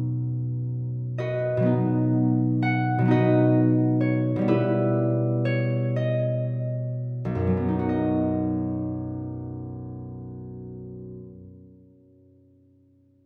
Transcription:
harp
Already playing: B2 F#3 B3 D#4 B4 B5
1.18 F#4 B4 D#5
1.57 B2 F#3
1.62 B3 D#4
2.62 F#5
2.98 B2 F#3
3.05 B3 D#4
3.11 F#4 B4 D#5
4.01 C#5
4.36 B2 G3
4.41 B3
4.48 E4 G4 B4
5.45 C#5
5.96 D#5
7.25 B1
7.35 F#2
7.47 F#3
7.57 B3
7.68 D#4
7.79 F#4
7.89 D#5

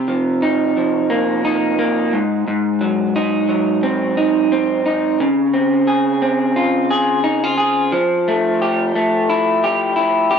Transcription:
clean electric guitar
Already playing: C3 G4
0.08 F3
0.42 D#4
0.77 F3
1.10 A#3
1.45 D#4
1.79 A#3
2.13 G#2
2.48 G#2
2.81 F#3
3.16 D#4
3.49 F#3
3.83 C4
4.17 D#4
4.52 C4
4.86 D#4
5.20 C#3
5.54 C4
5.87 G#4
6.22 C4
6.56 F4
6.90 G#4
7.24 D#4
7.44 F4
7.58 G#4
7.92 F3
8.28 A3
8.62 G4
8.95 A3
9.30 E4
9.64 G4
9.96 E4
10.31 G4

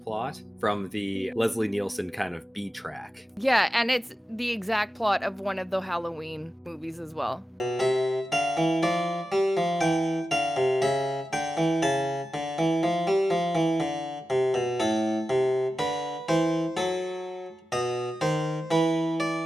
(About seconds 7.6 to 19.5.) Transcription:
harpsichord
Already playing: B2 D5
7.79 C3 E5
8.32 D3 F5
8.57 E3
8.83 F3 D5
9.32 G3
9.57 F3
9.81 E3 G5
10.31 D3 F5
10.56 C3
10.82 C#3 E5
11.33 D3 G5
11.57 E3
11.82 C#3 A5
12.34 D3
12.58 E3
12.83 F3
13.07 G3
13.30 F3
13.55 E3
13.80 D3
14.30 C3
14.54 B2
14.80 A2 A4
15.30 C3
15.79 D3 B4
16.29 E3 C5
16.77 F#3 A4
17.72 B2 D#5
18.21 D#3 C5
18.71 E3 B4
19.20 D5

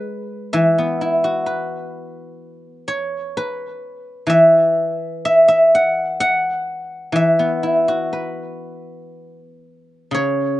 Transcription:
guzheng
Already playing: G#3 G#4 B4
0.53 E3 E5
0.78 B3
1.01 E4 F5
1.14 E5
1.24 F#4 F5
1.41 E5
1.46 B4
2.88 C#5
3.37 B4
4.27 E3 E5
5.25 E5
5.48 E5
5.75 F#5
6.20 F#5
7.12 E3 E5
7.39 B3
7.63 E4
7.88 F#4
8.13 B4
10.11 C#3 C#5

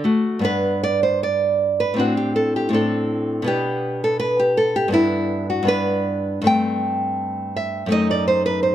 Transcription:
nylon-string guitar
0.04 A3 F#4
0.39 G2 B3
0.44 D4 B4
0.83 D5
1.03 C5
1.23 D5
1.80 B4
1.94 A2 C4
1.98 D4 F#4
2.17 G4
2.36 A4
2.56 G4
2.69 A2 C4
2.73 D4 A4
3.42 B2 B3
3.46 D4 G4
4.04 A4
4.20 B4
4.39 G4
4.57 A4
4.76 G4
4.88 G2 B3
4.92 D4 E4
5.50 F#4
5.63 G2 B3
5.67 D4 B4
6.42 G2 A3
6.46 C4 G5
7.56 E5
7.86 F#2 A3
7.90 D#4 D#5
8.11 D5
8.28 C5
8.46 B4
8.63 C5

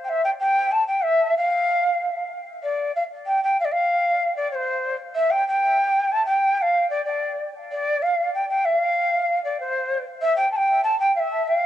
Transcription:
quena
0.04 G5
0.09 E5
0.24 G5
0.40 G5
0.71 A5
0.87 G5
1.03 E5
1.37 F5
2.63 D5
2.95 F5
3.26 G5
3.43 G5
3.60 F5
3.64 D5
3.72 F5
4.36 D5
4.51 C5 C#5
5.15 E5
5.30 G5
5.48 G5
6.12 A5
6.26 G5
6.57 G5
6.62 F5
6.90 D5
7.05 D5
7.71 D5
8.02 F5
8.34 G5
8.49 G5
8.65 F5
9.44 D5
9.60 C5
10.21 E5
10.36 G5
10.51 A5
10.56 G5
10.83 A5
11.00 G5
11.15 E5 F5
11.47 F5

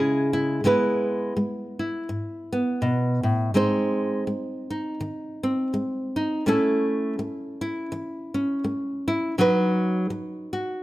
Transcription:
nylon-string guitar
Already playing: C#3 G#3 C#4 E4 G#4
0.33 E4
0.64 C#3 G#3 B3 E4 B4
1.37 G#3
1.79 E4
2.09 G#2
2.52 B3
2.82 B2
3.23 A2
3.54 G#2 G#3 C4 D#4 C5
4.27 G#3
4.70 D#4
5.01 D#3
5.43 C4
5.74 G#3
6.16 D#4
6.46 A2 A3 C#4 E4 A4
7.19 A3
7.61 E4
7.92 E3
8.34 C#4
8.64 A3
9.08 E4
9.38 B2 F#3 D#4 F#4 B4
10.10 F#3
10.53 F#4

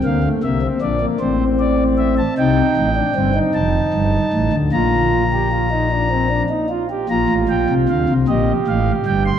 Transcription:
pipe organ
0.04 D2 D3 A#3 F5
0.24 A3
0.43 C2 C3 A#3 E5
0.62 C4
0.81 A#1 A#2 D4 D5
1.01 A#3
1.20 A1 A2 C4 C5
1.60 D5
1.98 E5
2.18 A5
2.38 C2 C3 D#4 G5
2.77 A1 A2
2.96 D4
3.15 G1 G2 C4
3.35 D#4
3.54 F1 F2 A5
3.94 G1 G2
4.33 A1 A2
4.52 D2 D3
4.72 A#1 A#2 F4 A#5
5.33 G4
5.52 F4
5.71 D#4
5.91 D4
6.11 C4
6.30 D4
6.50 D#4
6.69 F4
6.90 G4
7.09 A#1 A#2 F4 A#5
7.29 A1 A2
7.49 A#1 A#2 G5
7.69 C2 C3
7.89 D2 D3 F5
8.09 C2 C3
8.28 A#1 A#2 G4 D#5
8.67 A1 A2 F5
9.06 G1 G2 G5
9.26 C6

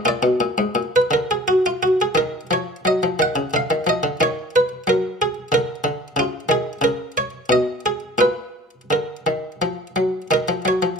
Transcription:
harpsichord
0.05 A#2 F4 D5
0.23 B2
0.40 A#2
0.58 G#2
0.75 A#2
0.96 B4
1.11 D3 A#4
1.31 G#4
1.48 F#4
1.66 F4
1.83 F#4
2.01 G#4
2.15 D#3 D#4 A#4
2.51 F3 C#5
2.85 F#3 D#5
3.03 F3
3.19 D#3 F#5
3.36 C#3
3.54 D3 F5
3.70 D#3
3.87 F3 D#5
4.03 D3
4.21 D#3 D#4 C#5
4.56 B4
4.87 F#3 A#4
5.22 G#4
5.52 D3 A#4
5.84 D3
6.16 C#3 F4
6.49 D#3 G#4
6.81 C#3 A#4
7.17 C#5
7.49 B2 D#5
7.86 G#4
8.18 A#2 F4 B4
8.91 D3 A#4
9.27 D#3
9.62 F3
9.96 F#3
10.31 D#3 D#4 A#4
10.48 F3
10.65 F#3 C#5
10.82 F3

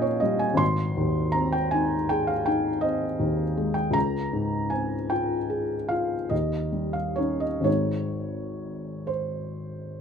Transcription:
felt piano
Already playing: A#1 A#2 C#4 D#4 G4 D#5 F5 G5 G#5
0.02 C#5
0.20 G3 D#5
0.39 G#5
0.54 G#1 C6
0.97 D#2
1.32 C4 A#5
1.52 G5
1.71 D#4 G#5
2.09 G#4 G5
2.27 F5
2.46 D#4 G5
2.81 C4 D#5
3.20 D#2
3.57 G#3
3.74 G5
3.91 C#2 A#5
4.33 G#2
4.70 C4 G#5
5.10 F4 G5
5.50 G#4
5.89 F4 F5
6.29 D#2 D#5
6.73 G3
6.93 F5
7.16 C#4 D#4 C#5
7.40 D#5
7.61 G#1 G#3 C4 D#4 C#5
9.07 C5

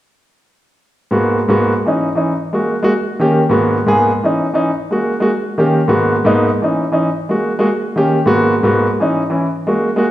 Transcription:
grand piano
1.11 G#2 A#3 B3 F#4
1.48 G#2 A#3 B3 F#4
1.86 E3 C#4 D#4
2.15 E3 C#4 D#4
2.53 G#3 A#3 F#4
2.83 G#3 A#3 F#4
3.19 D#3 A#3 C#4 G4
3.49 G#2 A#3 B3 F#4
3.86 G#2 A#3 B3 G#4
4.23 E3 C#4 D#4
4.54 E3 C#4 D#4
4.91 G#3 A#3 F#4
5.20 G#3 A#3 F#4
5.58 D#3 A#3 C#4 G4
5.88 G#2 A#3 B3 F#4
6.25 G#2 A#3 B3 D#4
6.62 E3 C#4 D#4
6.92 E3 C#4 D#4
7.29 G#3 A#3 F#4
7.59 G#3 A#3 F#4
7.96 D#3 A#3 C#4 G4
8.26 G#2 A#3 B3 F#4
8.63 G#2 A#3 B3 F#4
9.00 E3 C#4 D#4
9.30 E3 C#4 E4
9.67 G#3 A#3 F#4
9.96 G#3 A#3 F#4

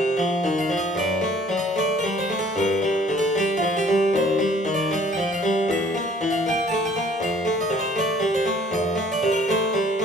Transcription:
harpsichord
Already playing: C3 C5
0.17 F3
0.44 D#3
0.58 F5
0.69 F3
0.77 D#5
0.95 F#2 D5
1.21 A3
1.49 F#3
1.57 D#5
1.76 A3 D5
1.99 A#4
2.03 G3
2.18 C5
2.30 A3
2.39 A4
2.56 G2 A#4
2.82 G3
3.09 D3
3.18 A4
3.35 G3 G4
3.57 F4
3.62 F3
3.77 G4
3.88 G3
4.14 D#2 C5
4.39 G3
4.65 D#3
4.74 D5
4.91 G3 D#5
5.13 G5
5.17 F3
5.32 F5
5.43 G3
5.69 E2 E5
5.95 A#3
6.21 E3
6.30 F5
6.46 A#3 G5
6.68 A3 A5
6.85 G5
6.96 A#3
7.20 F2 F5
7.45 A3
7.61 D#5
7.70 C3
7.79 C5
7.96 A3 D5
8.20 G3
8.35 C5
8.46 A3
8.71 F2 D#5
8.96 A3
9.12 D5
9.23 C3
9.32 A#4
9.49 A3 C5
9.73 G3
10.00 A3

